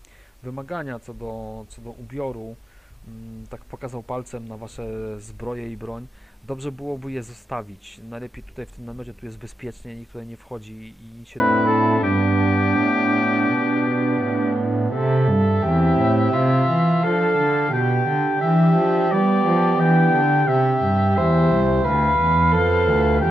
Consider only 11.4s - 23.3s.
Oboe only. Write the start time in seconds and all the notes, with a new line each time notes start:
Already playing: B4
11.66 A4
12.03 G4
14.92 E5
17.04 F5
17.73 G5
18.41 E5
19.12 D5
19.80 G5
20.48 E5
21.16 E5
21.84 F5
23.22 G5